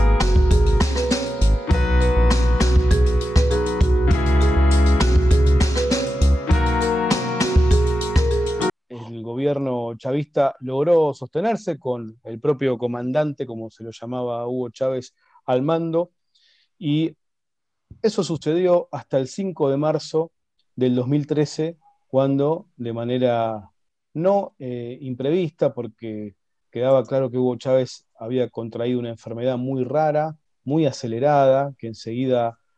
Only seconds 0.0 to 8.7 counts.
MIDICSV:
0, 0, Header, 1, 5, 480
1, 0, Start_track
1, 0, Tempo, 600000
1, 1366, Time_signature, 4, 2, 24, 8
1, 6958, End_track
2, 0, Start_track
2, 0, Title_t, "Marimba"
2, 0, Program_c, 0, 12
2, 164, Note_on_c, 0, 66, 78
2, 330, Note_off_c, 0, 66, 0
2, 405, Note_on_c, 0, 68, 84
2, 488, Note_off_c, 0, 68, 0
2, 764, Note_on_c, 0, 71, 90
2, 848, Note_off_c, 0, 71, 0
2, 885, Note_on_c, 0, 73, 85
2, 1224, Note_off_c, 0, 73, 0
2, 1604, Note_on_c, 0, 71, 76
2, 1688, Note_off_c, 0, 71, 0
2, 2085, Note_on_c, 0, 66, 73
2, 2251, Note_off_c, 0, 66, 0
2, 2327, Note_on_c, 0, 68, 86
2, 2409, Note_off_c, 0, 68, 0
2, 2685, Note_on_c, 0, 71, 72
2, 2768, Note_off_c, 0, 71, 0
2, 2805, Note_on_c, 0, 68, 88
2, 2888, Note_off_c, 0, 68, 0
2, 3044, Note_on_c, 0, 66, 78
2, 3128, Note_off_c, 0, 66, 0
2, 3525, Note_on_c, 0, 68, 83
2, 3608, Note_off_c, 0, 68, 0
2, 4005, Note_on_c, 0, 66, 77
2, 4171, Note_off_c, 0, 66, 0
2, 4245, Note_on_c, 0, 68, 80
2, 4328, Note_off_c, 0, 68, 0
2, 4604, Note_on_c, 0, 71, 91
2, 4688, Note_off_c, 0, 71, 0
2, 4725, Note_on_c, 0, 73, 90
2, 5064, Note_off_c, 0, 73, 0
2, 5446, Note_on_c, 0, 70, 78
2, 5529, Note_off_c, 0, 70, 0
2, 5926, Note_on_c, 0, 66, 76
2, 6091, Note_off_c, 0, 66, 0
2, 6167, Note_on_c, 0, 68, 88
2, 6249, Note_off_c, 0, 68, 0
2, 6526, Note_on_c, 0, 70, 75
2, 6609, Note_off_c, 0, 70, 0
2, 6647, Note_on_c, 0, 68, 85
2, 6729, Note_off_c, 0, 68, 0
2, 6886, Note_on_c, 0, 66, 77
2, 6958, Note_off_c, 0, 66, 0
2, 6958, End_track
3, 0, Start_track
3, 0, Title_t, "Grand piano"
3, 0, Program_c, 1, 0
3, 0, Control_c, 1, 64, 127
3, 0, Note_on_c, 1, 51, 80
3, 0, Note_on_c, 1, 58, 73
3, 0, Note_on_c, 1, 59, 74
3, 0, Note_on_c, 1, 68, 75
3, 0, Note_on_c, 1, 70, 92
3, 1320, Note_off_c, 1, 51, 0
3, 1328, Note_off_c, 1, 58, 0
3, 1335, Note_off_c, 1, 59, 0
3, 1338, Note_on_c, 1, 51, 76
3, 1342, Note_off_c, 1, 68, 0
3, 1349, Note_off_c, 1, 70, 0
3, 1352, Note_on_c, 1, 54, 73
3, 1366, Note_on_c, 1, 59, 74
3, 1376, Control_c, 1, 64, 0
3, 1381, Note_on_c, 1, 66, 72
3, 1395, Note_on_c, 1, 71, 91
3, 1513, Control_c, 1, 64, 127
3, 2763, Note_off_c, 1, 51, 0
3, 2770, Note_off_c, 1, 54, 0
3, 2777, Note_off_c, 1, 59, 0
3, 2785, Note_off_c, 1, 66, 0
3, 2792, Note_off_c, 1, 71, 0
3, 2793, Note_on_c, 1, 51, 53
3, 2800, Note_on_c, 1, 54, 45
3, 2807, Note_on_c, 1, 59, 47
3, 2814, Note_on_c, 1, 66, 47
3, 2822, Note_on_c, 1, 71, 54
3, 3259, Note_on_c, 1, 49, 78
3, 3273, Note_on_c, 1, 52, 70
3, 3280, Note_off_c, 1, 51, 0
3, 3283, Note_off_c, 1, 54, 0
3, 3287, Note_off_c, 1, 59, 0
3, 3287, Note_on_c, 1, 56, 74
3, 3290, Note_off_c, 1, 66, 0
3, 3294, Note_off_c, 1, 71, 0
3, 3296, Control_c, 1, 64, 0
3, 3302, Note_on_c, 1, 64, 73
3, 3315, Note_on_c, 1, 68, 85
3, 3459, Control_c, 1, 64, 127
3, 5160, Note_off_c, 1, 49, 0
3, 5168, Note_off_c, 1, 52, 0
3, 5175, Note_off_c, 1, 56, 0
3, 5178, Note_on_c, 1, 51, 83
3, 5182, Note_off_c, 1, 64, 0
3, 5189, Note_off_c, 1, 68, 0
3, 5193, Note_on_c, 1, 54, 76
3, 5207, Note_on_c, 1, 58, 76
3, 5215, Control_c, 1, 64, 0
3, 5221, Note_on_c, 1, 66, 73
3, 5235, Note_on_c, 1, 70, 89
3, 5375, Control_c, 1, 64, 127
3, 6840, Note_off_c, 1, 51, 0
3, 6847, Note_off_c, 1, 54, 0
3, 6855, Note_off_c, 1, 58, 0
3, 6862, Note_off_c, 1, 66, 0
3, 6869, Note_off_c, 1, 70, 0
3, 6871, Note_on_c, 1, 51, 50
3, 6878, Note_on_c, 1, 54, 47
3, 6886, Note_on_c, 1, 58, 46
3, 6892, Note_on_c, 1, 66, 49
3, 6900, Note_on_c, 1, 70, 57
3, 6958, Note_off_c, 1, 51, 0
3, 6958, Note_off_c, 1, 54, 0
3, 6958, Note_off_c, 1, 58, 0
3, 6958, Note_off_c, 1, 66, 0
3, 6958, Note_off_c, 1, 70, 0
3, 6958, End_track
4, 0, Start_track
4, 0, Title_t, "Analog synth bass"
4, 0, Program_c, 2, 38
4, 0, Note_on_c, 2, 32, 91
4, 117, Note_off_c, 2, 32, 0
4, 166, Note_on_c, 2, 30, 101
4, 374, Note_off_c, 2, 30, 0
4, 406, Note_on_c, 2, 32, 104
4, 613, Note_off_c, 2, 32, 0
4, 1126, Note_on_c, 2, 32, 93
4, 1230, Note_off_c, 2, 32, 0
4, 1366, Note_on_c, 2, 35, 110
4, 1677, Note_off_c, 2, 35, 0
4, 1726, Note_on_c, 2, 34, 86
4, 2037, Note_off_c, 2, 34, 0
4, 2087, Note_on_c, 2, 35, 94
4, 2294, Note_off_c, 2, 35, 0
4, 2325, Note_on_c, 2, 35, 97
4, 2533, Note_off_c, 2, 35, 0
4, 3045, Note_on_c, 2, 35, 91
4, 3253, Note_off_c, 2, 35, 0
4, 3286, Note_on_c, 2, 37, 108
4, 3597, Note_off_c, 2, 37, 0
4, 3647, Note_on_c, 2, 37, 93
4, 3958, Note_off_c, 2, 37, 0
4, 4007, Note_on_c, 2, 35, 87
4, 4214, Note_off_c, 2, 35, 0
4, 4246, Note_on_c, 2, 37, 110
4, 4453, Note_off_c, 2, 37, 0
4, 4966, Note_on_c, 2, 37, 87
4, 5070, Note_off_c, 2, 37, 0
4, 6958, End_track
5, 0, Start_track
5, 0, Title_t, "Drums"
5, 161, Note_on_c, 9, 37, 93
5, 165, Note_on_c, 9, 38, 114
5, 166, Note_on_c, 9, 42, 77
5, 241, Note_off_c, 9, 37, 0
5, 245, Note_off_c, 9, 38, 0
5, 246, Note_off_c, 9, 42, 0
5, 286, Note_on_c, 9, 36, 97
5, 366, Note_off_c, 9, 36, 0
5, 406, Note_on_c, 9, 36, 95
5, 407, Note_on_c, 9, 42, 86
5, 486, Note_off_c, 9, 36, 0
5, 487, Note_off_c, 9, 42, 0
5, 529, Note_on_c, 9, 42, 54
5, 609, Note_off_c, 9, 42, 0
5, 642, Note_on_c, 9, 37, 95
5, 645, Note_on_c, 9, 42, 85
5, 646, Note_on_c, 9, 38, 118
5, 648, Note_on_c, 9, 36, 93
5, 722, Note_off_c, 9, 37, 0
5, 725, Note_off_c, 9, 42, 0
5, 726, Note_off_c, 9, 38, 0
5, 728, Note_off_c, 9, 36, 0
5, 766, Note_on_c, 9, 37, 91
5, 846, Note_off_c, 9, 37, 0
5, 885, Note_on_c, 9, 42, 63
5, 887, Note_on_c, 9, 38, 68
5, 965, Note_off_c, 9, 42, 0
5, 967, Note_off_c, 9, 38, 0
5, 1007, Note_on_c, 9, 42, 54
5, 1087, Note_off_c, 9, 42, 0
5, 1129, Note_on_c, 9, 42, 75
5, 1209, Note_off_c, 9, 42, 0
5, 1366, Note_on_c, 9, 36, 115
5, 1366, Note_on_c, 9, 42, 74
5, 1446, Note_off_c, 9, 36, 0
5, 1446, Note_off_c, 9, 42, 0
5, 1609, Note_on_c, 9, 42, 60
5, 1689, Note_off_c, 9, 42, 0
5, 1843, Note_on_c, 9, 37, 96
5, 1846, Note_on_c, 9, 42, 80
5, 1847, Note_on_c, 9, 38, 125
5, 1923, Note_off_c, 9, 37, 0
5, 1926, Note_off_c, 9, 42, 0
5, 1927, Note_off_c, 9, 38, 0
5, 2081, Note_on_c, 9, 37, 90
5, 2085, Note_on_c, 9, 38, 118
5, 2086, Note_on_c, 9, 42, 79
5, 2161, Note_off_c, 9, 37, 0
5, 2165, Note_off_c, 9, 38, 0
5, 2166, Note_off_c, 9, 42, 0
5, 2205, Note_on_c, 9, 36, 97
5, 2285, Note_off_c, 9, 36, 0
5, 2326, Note_on_c, 9, 36, 93
5, 2326, Note_on_c, 9, 42, 89
5, 2406, Note_off_c, 9, 36, 0
5, 2406, Note_off_c, 9, 42, 0
5, 2448, Note_on_c, 9, 42, 53
5, 2528, Note_off_c, 9, 42, 0
5, 2565, Note_on_c, 9, 42, 83
5, 2645, Note_off_c, 9, 42, 0
5, 2686, Note_on_c, 9, 36, 90
5, 2686, Note_on_c, 9, 37, 88
5, 2766, Note_off_c, 9, 36, 0
5, 2766, Note_off_c, 9, 37, 0
5, 2805, Note_on_c, 9, 42, 66
5, 2885, Note_off_c, 9, 42, 0
5, 2927, Note_on_c, 9, 42, 55
5, 3007, Note_off_c, 9, 42, 0
5, 3046, Note_on_c, 9, 36, 94
5, 3049, Note_on_c, 9, 42, 76
5, 3126, Note_off_c, 9, 36, 0
5, 3129, Note_off_c, 9, 42, 0
5, 3286, Note_on_c, 9, 36, 110
5, 3287, Note_on_c, 9, 42, 74
5, 3366, Note_off_c, 9, 36, 0
5, 3367, Note_off_c, 9, 42, 0
5, 3407, Note_on_c, 9, 42, 55
5, 3487, Note_off_c, 9, 42, 0
5, 3529, Note_on_c, 9, 42, 63
5, 3609, Note_off_c, 9, 42, 0
5, 3767, Note_on_c, 9, 42, 84
5, 3847, Note_off_c, 9, 42, 0
5, 3886, Note_on_c, 9, 42, 57
5, 3966, Note_off_c, 9, 42, 0
5, 4001, Note_on_c, 9, 37, 93
5, 4005, Note_on_c, 9, 38, 113
5, 4006, Note_on_c, 9, 42, 78
5, 4081, Note_off_c, 9, 37, 0
5, 4085, Note_off_c, 9, 38, 0
5, 4086, Note_off_c, 9, 42, 0
5, 4125, Note_on_c, 9, 36, 100
5, 4205, Note_off_c, 9, 36, 0
5, 4246, Note_on_c, 9, 36, 97
5, 4247, Note_on_c, 9, 42, 89
5, 4326, Note_off_c, 9, 36, 0
5, 4327, Note_off_c, 9, 42, 0
5, 4369, Note_on_c, 9, 42, 52
5, 4449, Note_off_c, 9, 42, 0
5, 4482, Note_on_c, 9, 37, 97
5, 4486, Note_on_c, 9, 42, 81
5, 4487, Note_on_c, 9, 38, 118
5, 4488, Note_on_c, 9, 36, 95
5, 4562, Note_off_c, 9, 37, 0
5, 4566, Note_off_c, 9, 42, 0
5, 4567, Note_off_c, 9, 38, 0
5, 4568, Note_off_c, 9, 36, 0
5, 4606, Note_on_c, 9, 37, 90
5, 4686, Note_off_c, 9, 37, 0
5, 4726, Note_on_c, 9, 42, 65
5, 4728, Note_on_c, 9, 38, 65
5, 4806, Note_off_c, 9, 42, 0
5, 4808, Note_off_c, 9, 38, 0
5, 4848, Note_on_c, 9, 42, 53
5, 4928, Note_off_c, 9, 42, 0
5, 4969, Note_on_c, 9, 42, 76
5, 5049, Note_off_c, 9, 42, 0
5, 5206, Note_on_c, 9, 36, 109
5, 5207, Note_on_c, 9, 42, 77
5, 5286, Note_off_c, 9, 36, 0
5, 5287, Note_off_c, 9, 42, 0
5, 5327, Note_on_c, 9, 42, 57
5, 5407, Note_off_c, 9, 42, 0
5, 5449, Note_on_c, 9, 42, 64
5, 5529, Note_off_c, 9, 42, 0
5, 5684, Note_on_c, 9, 37, 100
5, 5687, Note_on_c, 9, 42, 80
5, 5688, Note_on_c, 9, 38, 120
5, 5764, Note_off_c, 9, 37, 0
5, 5767, Note_off_c, 9, 42, 0
5, 5768, Note_off_c, 9, 38, 0
5, 5921, Note_on_c, 9, 37, 95
5, 5925, Note_on_c, 9, 38, 117
5, 5927, Note_on_c, 9, 42, 77
5, 6001, Note_off_c, 9, 37, 0
5, 6005, Note_off_c, 9, 38, 0
5, 6007, Note_off_c, 9, 42, 0
5, 6046, Note_on_c, 9, 36, 98
5, 6126, Note_off_c, 9, 36, 0
5, 6166, Note_on_c, 9, 36, 92
5, 6168, Note_on_c, 9, 42, 90
5, 6246, Note_off_c, 9, 36, 0
5, 6248, Note_off_c, 9, 42, 0
5, 6290, Note_on_c, 9, 42, 54
5, 6370, Note_off_c, 9, 42, 0
5, 6406, Note_on_c, 9, 42, 81
5, 6486, Note_off_c, 9, 42, 0
5, 6526, Note_on_c, 9, 36, 92
5, 6526, Note_on_c, 9, 37, 93
5, 6606, Note_off_c, 9, 36, 0
5, 6606, Note_off_c, 9, 37, 0
5, 6645, Note_on_c, 9, 42, 67
5, 6725, Note_off_c, 9, 42, 0
5, 6768, Note_on_c, 9, 42, 54
5, 6848, Note_off_c, 9, 42, 0
5, 6889, Note_on_c, 9, 42, 75
5, 6958, Note_off_c, 9, 42, 0
5, 6958, End_track
0, 0, End_of_file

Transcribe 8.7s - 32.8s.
el gobierno chavista logró sostenerse con el propio comandante, como se lo llamaba Hugo Chávez, al mando, y eso sucedió hasta el 5 de marzo del 2013, cuando de manera no eh, imprevista, porque quedaba claro que Hugo Chávez había contraído una enfermedad muy rara, muy acelerada, que enseguida